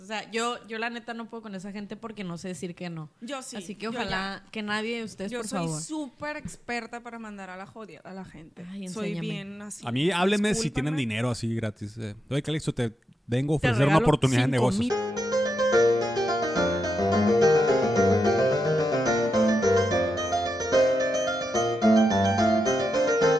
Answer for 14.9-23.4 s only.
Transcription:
14.90 15.70 G#2 medium
14.90 15.07 G#4 medium
14.90 15.31 C5 medium
15.17 15.31 A#4 medium
15.32 15.45 C5 medium
15.46 15.59 D5 medium
15.59 15.73 C5 medium
15.72 16.54 A#2 medium
15.72 15.90 A#4 medium
15.72 16.55 D5 medium
16.01 16.15 G#4 medium
16.16 16.29 G4 medium
16.28 16.42 F4 medium
16.42 16.56 D#4 medium
16.56 16.97 F2 medium
16.56 16.74 D4 medium
16.56 17.37 F5 medium
16.84 17.01 D#4 medium
16.99 17.12 G2 medium
17.12 17.26 G#2 medium
17.12 17.29 F4 medium
17.27 17.40 A#2 medium
17.41 17.55 D#3 medium
17.41 17.58 G4 medium
17.41 17.95 A#4 medium
17.55 17.68 D3 medium
17.68 17.82 C3 medium
17.68 17.85 G#4 medium
17.83 17.96 A#2 medium
17.96 18.10 G2 medium
17.96 18.13 A#4 medium
18.10 18.24 G#2 medium
18.25 18.38 A#2 medium
18.25 19.05 G4 medium
18.38 18.52 C3 medium
18.51 18.65 D3 medium
18.65 18.79 D#3 medium
18.78 18.92 D3 medium
18.92 19.06 C3 medium
19.06 19.24 A#2 medium
19.06 20.68 D4 medium
19.06 19.23 A#4 medium
19.34 19.51 A2 medium
19.34 19.48 C5 medium
19.48 19.62 D5 medium
19.62 19.80 G2 medium
19.62 19.76 A#4 medium
19.76 19.90 C5 medium
19.91 20.71 F2 medium
19.91 20.08 D5 loud
20.17 20.31 D#5 medium
20.32 20.45 F5 medium
20.46 20.59 D5 medium
20.60 20.73 A#4 medium
20.72 21.53 C3 medium
20.72 22.35 D#4 medium
20.72 20.90 C5 medium
21.00 21.14 D5 medium
21.14 21.27 D#5 medium
21.27 21.41 F5 medium
21.41 21.55 D5 medium
21.54 21.72 A#2 medium
21.54 21.72 D#5 loud
21.82 22.00 A2 medium
21.82 21.96 F5 medium
21.96 22.10 G5 medium
22.11 22.28 G2 medium
22.11 22.24 A5 medium
22.24 22.38 G5 medium
22.38 22.56 A2 medium
22.38 23.20 F4 medium
22.38 22.56 F5 medium
22.66 22.84 C3 medium
22.66 22.80 D#5 medium
22.80 22.94 D5 medium
22.93 23.11 D3 medium
22.93 23.08 C5 medium
23.07 23.22 A#4 medium
23.21 23.39 D#3 medium
23.21 23.40 C4 medium
23.21 23.40 A4 medium

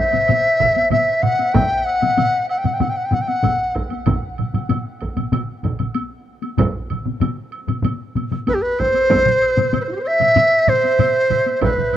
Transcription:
0.00 0.91 E5 medium
0.12 taiko low-mid medium
0.12 taiko mid medium
0.12 taiko high medium
0.12 high woodblock soft
0.28 taiko low-mid medium
0.28 taiko mid loud
0.28 taiko high medium
0.28 high woodblock soft
0.59 taiko medium
0.59 taiko low-mid medium
0.59 taiko mid medium
0.59 high woodblock soft
0.75 taiko high medium
0.75 high woodblock soft
0.92 1.24 E5 medium
0.92 taiko low-mid medium
0.92 taiko mid medium
0.92 taiko high medium
0.92 high woodblock soft
1.23 1.55 F#5 medium
1.23 taiko low-mid medium
1.23 taiko mid medium
1.23 high woodblock soft
1.39 taiko high medium
1.39 high woodblock soft
1.54 1.87 G5 medium
1.54 taiko medium
1.54 taiko low-mid medium
1.54 taiko mid medium
1.54 taiko high medium
1.54 high woodblock soft
1.85 2.49 F#5 medium
1.85 high woodblock soft
2.02 taiko low-mid medium
2.02 taiko mid medium
2.02 taiko high medium
2.02 high woodblock soft
2.17 taiko low-mid medium
2.17 taiko mid medium
2.17 taiko high medium
2.17 high woodblock soft
2.49 2.59 F#5 medium
2.49 high woodblock soft
2.58 2.67 G5 medium
2.65 2.75 F#5 medium
2.65 taiko low-mid medium
2.65 taiko mid medium
2.65 taiko high soft
2.65 high woodblock soft
2.74 2.84 G5 medium
2.80 2.91 F#5 medium
2.80 taiko low-mid medium
2.80 taiko mid medium
2.80 taiko high medium
2.80 high woodblock soft
2.89 2.98 G5 medium
2.97 3.07 F#5 medium
3.05 3.15 G5 medium
3.12 3.23 F#5 medium
3.12 taiko low-mid medium
3.12 taiko mid medium
3.12 taiko high soft
3.12 high woodblock soft
3.21 3.30 G5 medium
3.27 3.75 F#5 medium
3.27 taiko high soft
3.27 high woodblock soft
3.43 taiko medium
3.43 taiko low-mid medium
3.43 taiko mid medium
3.43 taiko high medium
3.43 high woodblock soft
3.75 taiko medium
3.75 high woodblock soft
3.90 taiko high soft
3.90 high woodblock soft
4.06 taiko medium
4.06 taiko low-mid medium
4.06 taiko mid medium
4.06 taiko high medium
4.06 high woodblock soft
4.38 taiko low-mid medium
4.38 taiko mid medium
4.38 high woodblock soft
4.54 taiko low-mid medium
4.54 taiko mid medium
4.54 taiko high soft
4.54 high woodblock soft
4.69 taiko low-mid medium
4.69 taiko mid medium
4.69 taiko high medium
4.69 high woodblock soft
5.00 taiko medium
5.00 high woodblock soft
5.16 taiko low-mid medium
5.16 taiko mid medium
5.16 taiko high soft
5.16 high woodblock soft
5.32 taiko low-mid medium
5.32 taiko mid medium
5.32 taiko high medium
5.32 high woodblock medium
5.64 taiko medium
5.64 taiko low-mid medium
5.64 taiko mid medium
5.64 taiko high soft
5.64 high woodblock soft
5.79 taiko low-mid medium
5.79 taiko mid medium
5.79 taiko high soft
5.79 high woodblock soft
5.95 taiko high medium
5.95 high woodblock soft
6.42 taiko high soft
6.42 high woodblock soft
6.57 taiko medium
6.57 taiko low-mid medium
6.57 taiko mid medium
6.57 taiko high medium
6.57 high woodblock medium
6.90 taiko low-mid medium
6.90 taiko mid medium
6.90 high woodblock soft
7.05 taiko low-mid medium
7.05 taiko mid medium
7.05 taiko high soft
7.20 taiko low-mid medium
7.20 taiko mid medium
7.20 taiko high medium
7.20 high woodblock medium
7.52 high woodblock soft
7.68 taiko low-mid medium
7.68 taiko mid medium
7.68 taiko high soft
7.68 high woodblock soft
7.83 taiko low-mid medium
7.83 taiko mid loud
7.83 taiko high medium
7.83 high woodblock soft
8.15 taiko low-mid medium
8.15 taiko mid medium
8.15 taiko high soft
8.15 high woodblock soft
8.31 taiko low-mid medium
8.31 taiko mid medium
8.31 taiko high soft
8.31 high woodblock soft
8.47 8.56 B4 medium
8.47 taiko medium
8.47 taiko high medium
8.47 high woodblock soft
8.54 8.63 G4 medium
8.62 8.81 B4 medium
8.79 9.81 C5 medium
8.79 taiko medium
8.79 high woodblock soft
8.94 taiko high soft
8.94 high woodblock soft
9.10 taiko medium
9.10 taiko high medium
9.10 high woodblock soft
9.26 taiko low-mid medium
9.26 taiko mid medium
9.42 high woodblock soft
9.57 taiko low-mid medium
9.57 taiko mid medium
9.57 taiko high medium
9.57 high woodblock soft
9.73 taiko low-mid medium
9.73 taiko mid medium
9.73 taiko high medium
9.73 high woodblock soft
9.81 9.84 B4 soft
9.81 9.88 C5 soft
9.89 9.91 E4 soft
9.89 9.95 F#4 soft
9.96 10.00 G4 soft
10.00 10.03 B4 medium
10.00 10.09 C5 medium
10.05 10.70 E5 medium
10.05 high woodblock soft
10.20 taiko low-mid medium
10.20 taiko mid medium
10.20 taiko high soft
10.20 high woodblock soft
10.36 taiko low-mid medium
10.36 taiko mid medium
10.36 taiko high medium
10.36 high woodblock soft
10.67 11.63 C5 medium
10.67 taiko low-mid medium
10.67 taiko mid medium
10.67 taiko high soft
10.67 high woodblock soft
10.84 taiko high soft
10.84 high woodblock soft
10.99 taiko low-mid medium
10.99 taiko mid medium
10.99 taiko high medium
10.99 high woodblock soft
11.30 taiko low-mid medium
11.30 taiko mid medium
11.30 high woodblock soft
11.46 taiko high soft
11.46 high woodblock soft
11.62 11.96 B4 medium
11.62 taiko medium
11.62 taiko low-mid medium
11.62 taiko mid medium
11.62 taiko high medium
11.62 high woodblock soft
11.78 taiko low-mid medium
11.78 taiko mid medium

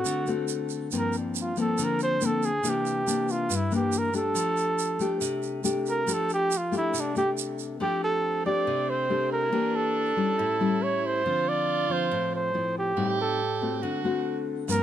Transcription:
0.00 0.24 A3 medium
0.00 0.24 C4 medium
0.00 0.24 F#4 medium
0.00 0.29 F#4 medium
0.05 0.89 D3 medium
0.05 shaker medium
0.27 0.88 A3 medium
0.27 0.88 C4 medium
0.27 0.89 F#4 medium
0.27 shaker soft
0.48 shaker medium
0.70 shaker soft
0.91 1.76 G2 medium
0.91 1.53 F3 medium
0.91 1.53 A#3 medium
0.91 1.53 C4 medium
0.91 shaker medium
0.98 1.15 A#4 medium
1.13 shaker soft
1.18 1.34 D4 soft
1.35 shaker medium
1.41 1.59 F4 medium
1.57 2.18 F3 medium
1.57 2.18 A#3 medium
1.57 2.18 C4 medium
1.57 1.85 A4 medium
1.57 shaker soft
1.78 2.62 D3 medium
1.78 shaker medium
1.84 2.02 A#4 medium
2.00 2.27 C5 loud
2.00 shaker soft
2.21 2.48 F3 medium
2.21 2.49 A#3 medium
2.21 2.49 C4 medium
2.21 shaker medium
2.25 2.46 A4 medium
2.43 2.71 G#4 medium
2.43 shaker soft
2.63 3.47 C3 medium
2.63 3.03 E3 medium
2.63 3.03 A#3 medium
2.63 3.04 D4 medium
2.63 shaker medium
2.69 3.33 G4 medium
2.86 shaker soft
3.07 3.49 E3 soft
3.07 3.50 A#3 medium
3.07 3.50 D4 medium
3.07 shaker medium
3.29 3.57 F4 medium
3.29 shaker soft
3.50 4.33 G2 medium
3.50 shaker medium
3.56 3.74 E4 medium
3.71 4.11 E3 medium
3.71 4.11 A#3 medium
3.71 4.11 D4 medium
3.71 shaker soft
3.75 3.99 G4 medium
3.92 shaker medium
3.98 4.16 A#4 loud
4.14 4.96 A3 medium
4.14 4.97 D4 medium
4.14 4.97 G4 medium
4.14 5.19 A4 medium
4.14 shaker soft
4.35 5.19 F3 medium
4.35 shaker medium
4.57 shaker soft
4.79 shaker medium
5.00 5.61 A3 medium
5.00 5.61 D4 medium
5.00 5.62 G4 medium
5.00 shaker soft
5.21 6.05 C3 medium
5.21 shaker medium
5.43 shaker soft
5.64 6.04 A3 medium
5.64 6.04 D4 medium
5.64 6.04 G4 medium
5.64 shaker medium
5.86 6.15 A#4 medium
5.86 shaker soft
6.07 6.91 F3 medium
6.07 6.50 A3 medium
6.07 6.50 D4 medium
6.07 6.51 G4 medium
6.07 shaker medium
6.13 6.32 A4 medium
6.30 6.59 G4 loud
6.30 shaker soft
6.51 shaker medium
6.57 6.75 F4 medium
6.72 7.11 A3 medium
6.72 7.12 D4 medium
6.72 7.12 G4 medium
6.72 shaker soft
6.77 7.01 E4 medium
6.94 7.78 C3 medium
6.94 shaker medium
7.00 7.17 D4 medium
7.16 7.77 A3 medium
7.16 7.77 D4 medium
7.16 7.77 G4 medium
7.16 7.30 G4 medium
7.16 shaker soft
7.38 shaker medium
7.59 shaker soft
7.80 8.64 F3 medium
7.80 8.41 A3 medium
7.80 9.46 C4 medium
7.80 8.41 D4 medium
7.80 8.42 G4 medium
7.80 8.01 G4 loud
8.04 8.43 A4 loud
8.45 9.06 A3 medium
8.45 9.06 D4 medium
8.45 9.07 G4 medium
8.45 8.91 D5 medium
8.67 9.50 C3 medium
8.90 9.32 C5 medium
9.10 9.49 A3 medium
9.10 9.49 D4 medium
9.10 9.50 G4 medium
9.33 9.77 A#4 loud
9.44 9.54 E4 medium
9.52 10.16 E3 medium
9.52 10.13 A#3 medium
9.52 10.39 D4 loud
9.52 10.13 D4 medium
9.52 10.14 G4 medium
9.76 10.84 A4 loud
10.17 10.56 G3 medium
10.17 10.56 C#4 medium
10.17 10.57 E4 medium
10.38 11.23 A2 medium
10.38 11.27 E4 loud
10.60 11.21 G3 medium
10.60 11.21 C#4 medium
10.60 11.21 E4 medium
10.83 11.08 C#5 medium
11.06 11.50 C5 loud
11.25 12.09 D3 medium
11.25 11.86 F3 soft
11.25 11.86 C4 medium
11.25 12.70 F4 loud
11.49 11.93 D5 loud
11.90 12.50 F3 medium
11.90 12.51 C4 medium
11.90 12.33 C5 medium
12.11 12.95 A2 medium
12.35 12.74 C5 medium
12.54 12.94 F3 medium
12.54 12.94 C4 medium
12.54 12.94 E4 medium
12.78 13.17 G4 medium
12.97 13.81 A2 medium
12.97 13.40 G3 medium
12.97 13.40 C4 medium
12.97 13.40 D#4 medium
12.97 13.84 G4 loud
13.21 13.80 A4 medium
13.62 14.01 A3 medium
13.62 14.01 C4 medium
13.62 14.01 F#4 medium
13.82 14.67 D3 medium
13.82 14.47 F#4 medium
14.04 14.65 A3 medium
14.04 14.66 C4 medium
14.04 14.66 F#4 medium
14.68 14.82 G2 medium
14.68 14.82 F3 medium
14.68 14.82 A#3 medium
14.68 14.82 C4 medium
14.68 14.82 G4 loud
14.68 14.82 A#4 loud
14.68 shaker medium

